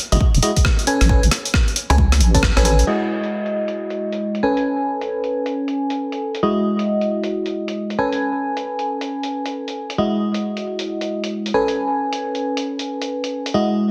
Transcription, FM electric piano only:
0.12 G#3 E4 F#4 D#5
0.43 G#3 E4 F#4 D#5
0.87 C#4 A4 B4 G#5
1.09 C#4 A4 B4 G#5
1.90 C#4 A4 B4 G#5
2.34 C#4 A4 B4 A5
2.57 C#4 A4 B4 G#5
2.65 C#4 A4 B4 G#5
2.87 G#3 E4 F#4 D#5
4.43 C#4 A4 B4 G#5
6.43 G#3 E4 F#4 D#5
7.99 C#4 A4 B4 G#5
9.98 G#3 E4 F#4 D#5
11.54 C#4 A4 B4 G#5
13.54 G#3 E4 F#4 D#5

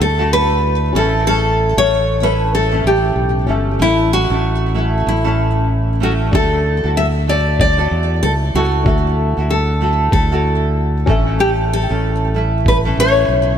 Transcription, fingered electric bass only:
0.01 D2
0.95 A1
1.77 A1
2.84 A1
3.16 B1
3.48 G1
3.80 A1
4.30 A1
5.07 A1
6.33 D2
6.84 D2
7.91 E2
8.23 C#2
8.55 C#2
8.86 D2
9.38 D2
10.12 D2
11.07 A1
11.91 A1
12.97 A1
13.28 B1

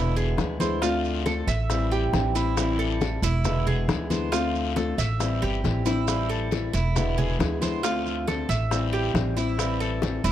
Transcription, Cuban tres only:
Already playing: E4
0.16 G#4
0.60 C5
0.82 F4
1.26 A4
1.48 E5
1.92 G4
2.35 E4
2.79 A4
3.23 E4
3.67 G#4
4.10 C5
4.32 F4
4.76 A4
4.98 E5
5.42 G4
5.86 E4
6.29 A4
6.73 E4
7.18 G#4
7.62 C5
7.83 F4
8.28 A4
8.49 E5
8.93 G4
9.37 E4
9.80 A4
10.24 E4

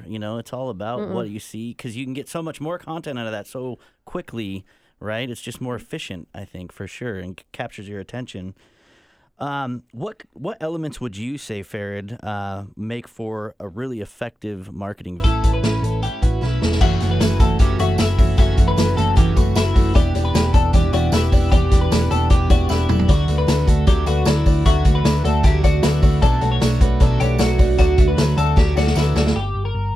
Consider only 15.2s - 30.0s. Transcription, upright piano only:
16.81 F#4 A4 E5
17.00 F#4 A4 F#5
17.21 F#4 A4 E5
17.40 F#4 A4 E5
17.60 F#4 A4 B4
17.79 F#4 A4 E5
17.99 F#4 A4 E5
18.18 F#4 A4 E5
18.38 F#4 A4 E5
18.58 F#4 A4 E5
18.77 F#4 A4 B4
18.97 F#4 A4 E5
19.17 F#4 A4 B4
19.36 F#4 A4 B4
19.56 F#4 A4 E5
19.75 F#4 A4 B4
19.95 E4 G4 D5
20.15 E4 G4 D5
20.35 E4 G4 D5
20.54 E4 G4 D5
20.73 E4 G4 D5
20.93 E4 G4 D5
21.13 E4 G4 B4
21.32 E4 G4 D5
21.51 E4 G4 D5
21.71 E4 G4 B4
21.91 E4 G4 D5
22.10 E4 G4 D5
22.30 E4 G4 D5
22.50 E4 G4 D5
22.69 E4 G4 B4
22.89 E4 G4 A4
23.08 F#4 A4 D5
23.28 F#4 A4 B4
23.47 F#4 A4 B4
23.67 F#4 A4 B4
23.87 F#4 A4 D5
24.06 F#4 A4 B4
24.26 F#4 A4 D5
24.46 F#4 A4 D5
24.65 F#4 A4 E5
24.85 F#4 A4 B4
25.04 F#4 A4 D5
25.24 F#4 A4 D5 F#5
25.44 F#4 A4 E5 A5
25.63 F#4 A4 D5
25.83 F#4 A4 B4 B5
26.02 F#4 A4 D5 C#6
26.22 A4 B4 D5
26.41 A4 B4 D5
26.61 A4 B4 D5
26.81 A4 B4 C#5
27.00 A4 B4 D5
27.19 A4 B4 C#5
27.39 A4 B4 D5
27.59 A4 B4 D5
27.78 F#4 A4 D5
27.98 F#4 A4 E5
28.17 F#4 A4 C#5
28.37 F#4 A4 D5
28.57 F#4 A4 D5
28.76 F#4 A4 D5
28.96 F#4 A4 B4 F#5
29.16 F#4 A4 D5 A5

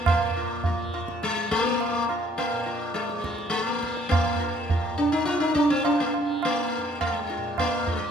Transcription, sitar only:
0.08 A#3
0.37 F4
0.66 F4
0.94 F4
1.23 G#3
1.51 A#3
2.10 F4
2.38 A#3
2.66 F4
2.94 G#3
3.24 F4
3.50 G#3
3.69 A#3
4.09 A#3
4.39 F4
4.70 F4
4.98 D4
5.12 D#4
5.25 F4
5.40 D#4
5.55 D4
5.70 C4
5.85 D4
6.00 A#3
6.45 A#3
7.01 G#3
7.30 F4
7.59 A#3
7.87 F4
7.97 G#3

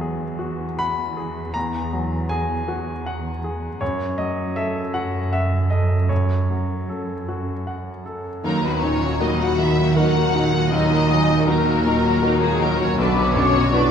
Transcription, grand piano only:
Already playing: E2 F#3 E5
0.01 G#4
0.39 F#4
0.79 F#5 B5
1.17 G#4
1.54 E2 A#5
1.93 F#3
2.29 G#4 G#5
2.68 F#4
3.06 F#5
3.44 G#4
3.81 F#2 C#5
4.18 F#3 D#5
4.56 A4 E5
4.94 F#4 F#5
5.33 E5 F#5
5.70 A4 D#5
6.09 F#2 C#5
6.50 F#3
6.89 A4
7.28 F#4
7.67 F#5
8.06 A4
8.44 D#2
8.83 A#2
9.20 A#3 F#4
9.59 F#3
9.96 F#4 A#4
10.34 A#2
10.72 D#2
11.10 F#3
11.47 F#4 A#4
11.85 A#2
12.22 F#4 A#4
12.60 F#3
12.98 B1
13.36 F#2
13.73 F#4 B4

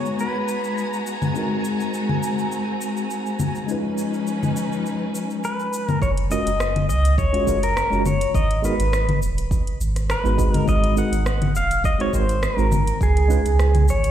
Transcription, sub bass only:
6.02 F#1
6.47 F#1
6.89 C#2
7.47 F#1
7.92 F#1
8.35 G#1
8.80 G#1
9.22 D#1
9.80 G#1
10.25 G#1
10.68 G#1
11.12 G#1
11.55 D#1
12.13 G#1
12.58 G#1
13.01 C#2
13.45 C#2
13.88 G#1

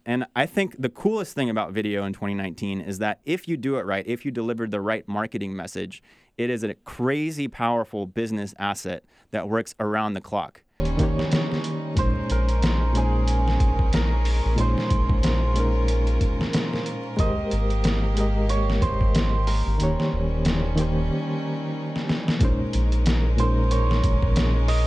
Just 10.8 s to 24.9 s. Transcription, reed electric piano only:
Already playing: D#3 A#3 C#4 G4 C#5
10.97 D#3 A#3 G4
11.03 C#5
11.95 A#2 G#3 C#4
11.99 D#4 C5
12.92 A#2 G#3 C#4
12.97 D#4 C5
14.56 A#2 G#3 C#4
14.60 D#4 C5
15.54 A#2 G#3 C#4
15.58 D#4 A#4
17.17 G#3 G4 A#4
17.23 C5
18.14 G#3 G4 A#4
18.20 D#5
19.78 D#3 A#3 G4
19.83 C#5
20.75 D#3 A#3 G4
20.81 C5
22.39 A#2 G#3 C#4
22.43 D#4 C5
23.36 A#2 G#3 C#4
23.41 D#4 A#4

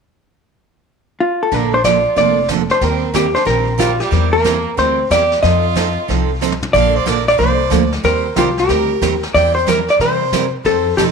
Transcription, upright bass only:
1.52 A#1
2.16 F1
2.81 D#2
3.46 A#1
4.12 E2
4.77 D2
5.10 E2
5.43 F2
6.09 C2
6.74 A#1
7.06 A#1
7.39 C2
7.71 D2
8.04 D#2
8.36 C2
8.69 D2
9.01 D#2
9.34 E2
9.99 C3
10.65 F2
10.98 F1

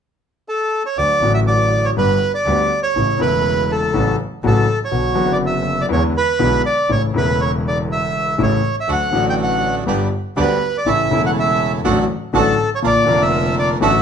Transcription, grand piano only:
0.98 D2 D3 F#3 A3 F#4
1.20 A1 A2 D3 F#3 A3
1.25 F#4
1.97 G1 G2 D3 G3 B3 G4
2.46 D2 D3 G3 B3 G4
2.96 A1 A2 C#3 E3 A3 E4
3.18 E1 E2 C#3 E3 A3 E4
3.93 A1 A2 C#3 F#3 A3 F#4
4.43 A1 A2 C#3 F#3 A3 F#4
4.91 B1 B2 D3 F#3 B3 F#4
5.14 F#1 F#2 D3 F#3 B3 F#4
5.89 E2 D3 E3 G#3 B3 E4
6.39 B1 B2 D3 G#3 B3 E4
6.89 A1 A2 C#3 E3 A3 E4
7.13 E1 E2 C#3 E3 A3 E4
8.38 A1 A2 C#3 E3 A3 E4
8.87 D2 D3 F#3 A3 F#4
9.11 A1 A2 D3 F#3 A3
9.15 F#4
9.86 G1 G2 D3 G3 B3 G4
10.36 D2 D3 G3 B3 G4
10.86 A1 A2 C#3 E3 A3 E4
11.09 E1 E2 C#3 E3 A3
11.13 E4
11.85 A1 A2 D3 F#3 A3 F#4
12.33 A1 A2 D3 F#3 A3 F#4
12.82 A#1 A#2 D3 F3 A#3 F4
13.04 F1 F2 D3 F3 A#3
13.09 F4
13.80 A1 A2 D3 F#3 A3 F#4

